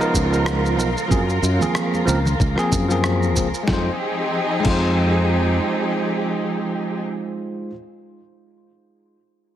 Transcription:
Already playing: C#3 F3 G#3 B3 D#4 F4 A#4
0.00 B3 D#4 A#4, shaker
0.14 C#2, kick, shaker
0.30 F3 B3 D#4 A#4, shaker
0.46 cross-stick, shaker
0.66 shaker
0.76 B1 F3 B3 D#4 A#4, shaker
0.97 shaker
1.08 F#2 F3 A#3 C4 G#4, kick, shaker
1.29 shaker
1.42 F#2, shaker
1.59 F3 A#3 C4 G#4, high conga, low conga, shaker
1.75 cross-stick, shaker
1.94 high conga, shaker
2.05 C#2 F3 A#3 C4 A#4, shaker
2.25 low conga, shaker
2.40 C#2, kick, shaker
2.55 F3 A#3 C4 G#4, cross-stick, shaker
2.72 F#2, kick, shaker
2.88 F3 A#3 C4 G#4, shaker
3.04 cross-stick, shaker
3.23 shaker
3.34 C#2 F3 A#3 C4 G#4, kick, shaker
3.54 shaker
3.63 G#3 D#4
3.68 F2 F3 C4 D#4 F4 G4 G#4, kick, snare
3.74 C5
4.60 G#3 D#4
4.65 F2 F4, kick, crash
4.70 C5

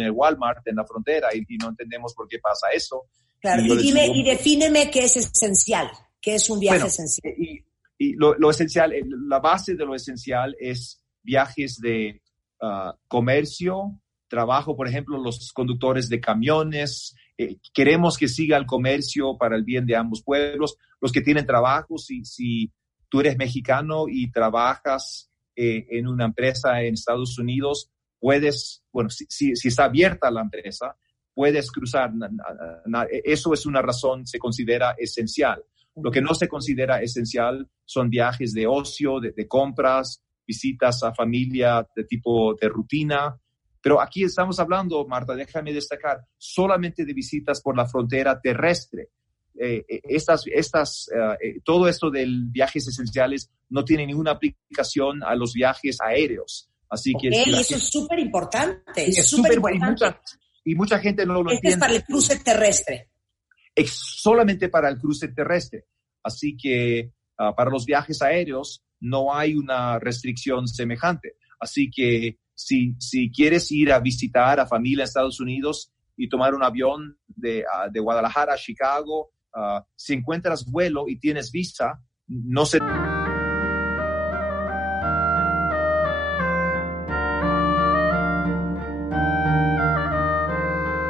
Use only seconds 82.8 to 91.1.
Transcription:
Already playing: A#2 F3 A#3 D4
82.88 D#2 G4
82.96 F4
83.04 G4
83.25 G3 C4 G4 A#4
83.61 G3 C4 G4
83.97 G3 C4 G4 D#5
84.32 G3 C4 G4 F5
84.41 D#5
84.50 D5
84.59 D#5
84.66 G3 C4 G4 G5
85.01 D#2 F5
85.35 F3 C4 A4
85.69 F3 C4 A4 D#5
86.04 F3 C4 A4 D5
86.39 F3 C4 A4 C5
86.73 F3 C4 A4
87.08 D2 A#4
87.42 F3 D4 A#4 D5
87.76 F3 D4 A#4
87.94 D#5
88.11 F3 D4 A#4 F5
88.44 F3 D4 A#4
88.75 F3 D4
88.81 A#4
89.11 D#2 G5
89.44 D#3 D4 A#4
89.78 D#3 D4 A#4 F5
89.96 D5
90.06 F5
90.12 D#2 D#5
90.48 F3 C4 A4 C5
90.85 F3 C4 A4

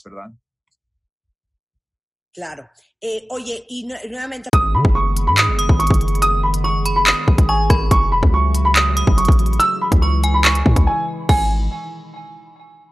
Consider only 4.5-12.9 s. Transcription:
4.53 G#1 D#3 G#3 B3 G#4 D#6, kick, closed hi-hat
4.74 D#3 B5
4.85 F#1, kick
4.95 C#6
5.17 closed hi-hat
5.27 G#2 B5
5.37 D#6, clap, closed hi-hat
5.48 F#1
5.59 D#6, closed hi-hat
5.69 G#1, kick
5.79 C#6, closed hi-hat
5.87 F#1, kick, closed hi-hat
5.94 closed hi-hat
6.01 closed hi-hat
6.08 closed hi-hat
6.15 closed hi-hat
6.22 D#6, closed hi-hat
6.43 B5
6.54 closed hi-hat
6.64 C#6
6.85 B5, closed hi-hat
6.96 B5
7.06 D#6, clap, closed hi-hat
7.28 G#1, kick
7.38 G#1, kick, closed hi-hat
7.49 G#5 C#6
7.70 G#1 B5, kick, cross-stick, closed hi-hat
7.91 F#1 C#3 F#3 A3 F#4 C#6, kick, closed hi-hat
8.12 E1 B5
8.23 C#2, kick
8.34 C#6
8.55 closed hi-hat
8.65 B5
8.75 D#6, clap, closed hi-hat
8.97 D#6, closed hi-hat
9.07 F#1, kick
9.18 C#6, closed hi-hat
9.25 A1, kick, closed hi-hat
9.32 closed hi-hat
9.39 closed hi-hat
9.46 closed hi-hat
9.53 closed hi-hat
9.60 E3 G#3 E4 E6, closed hi-hat
9.81 B5
9.92 C#2, kick, closed hi-hat
10.02 C#6
10.24 G#5, closed hi-hat
10.34 B5
10.45 C#6, clap, closed hi-hat
10.55 closed hi-hat
10.66 G#2, kick
10.76 C#2, kick, closed hi-hat
10.87 G#5
11.29 G#1 B2 D#3 G#3 D#4 G#5, kick, crash

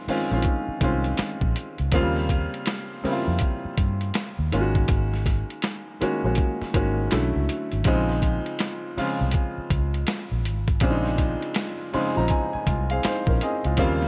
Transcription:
Already playing: D#3 G#3 C4 C#4 E4 F4
0.08 D#3 G#3 C4 C#4 F4, muted fingered electric bass stroke, open hi-hat
0.31 A#1 D#3 G#3 C4 C#4 F4
0.42 kick, closed hi-hat
0.68 muted fingered electric bass stroke
0.81 C2 D#3 G#3 C4 C#4 F4, kick, closed hi-hat
1.04 closed hi-hat
1.17 muted fingered electric bass stroke, snare, closed hi-hat
1.41 A#1, kick
1.56 closed hi-hat
1.78 C#2, closed hi-hat
1.92 D#2 C#3 F3 A#3 C4 F4, kick, closed hi-hat
2.00 G3
2.17 snare
2.29 kick, closed hi-hat
2.54 closed hi-hat
2.66 snare, closed hi-hat
3.04 C#3 G3 A#3 C4 E4, muted fingered electric bass stroke, open hi-hat
3.12 F4
3.28 F2
3.39 kick, closed hi-hat
3.65 muted fingered electric bass stroke
3.77 G2, kick, closed hi-hat
4.01 closed hi-hat
4.14 snare, closed hi-hat
4.39 D#2
4.52 G#1 D#3 G#3 A#3 C#4 F4, closed hi-hat
4.61 F#4
4.75 kick, closed hi-hat
4.88 G#1, kick, closed hi-hat
5.14 snare
5.26 kick, snare, closed hi-hat
5.50 closed hi-hat
5.62 snare, closed hi-hat
6.01 D#3 G#3 A#3 C#4 F#4, muted fingered electric bass stroke, closed hi-hat
6.24 A#1 D#3 G#3 A#3 C#4 F#4
6.35 kick, closed hi-hat
6.62 muted fingered electric bass stroke, snare
6.74 G#1 D#3 G#3 A#3 C#4 F#4, kick, closed hi-hat
7.11 B1 D3 F#3 A3 C#4 E4, snare, closed hi-hat
7.36 C#2
7.49 closed hi-hat
7.72 G#1, closed hi-hat
7.84 A#1 C#3 F3 G#3 C4 D#4, kick, closed hi-hat
8.09 snare
8.22 kick, closed hi-hat
8.46 closed hi-hat
8.59 snare, closed hi-hat
8.97 C#3 F3 G#3 C4 F4, muted fingered electric bass stroke, open hi-hat
9.21 C2
9.31 kick, closed hi-hat
9.58 muted fingered electric bass stroke
9.70 C#2, kick, closed hi-hat
9.94 closed hi-hat
10.07 snare, closed hi-hat
10.32 A#1
10.45 G#1, closed hi-hat
10.68 kick, closed hi-hat
10.80 A#1 C#3 F3 G#3 C4 D4, kick, closed hi-hat
10.91 D#4
11.05 snare
11.18 kick, closed hi-hat
11.42 closed hi-hat
11.54 snare, closed hi-hat
11.93 C#3 F3 G#3 C4 D#4 C6, muted fingered electric bass stroke, open hi-hat
12.16 A#1 C#3 F3 G#3 C4 D#4 A#5
12.28 G#5, kick, closed hi-hat
12.53 G#5, muted fingered electric bass stroke
12.67 C2 G#3 F4, kick, closed hi-hat
12.90 C4 G#4 F5, closed hi-hat
13.03 D#4 C5 F5, muted fingered electric bass stroke, snare, closed hi-hat
13.27 A#1 C#4 A#4, kick
13.41 C4 G#4 D#5, closed hi-hat
13.64 C#2 G#3 F4, closed hi-hat
13.77 D#2 C#3 G3 A#3 C4 F4, kick, closed hi-hat
14.02 snare

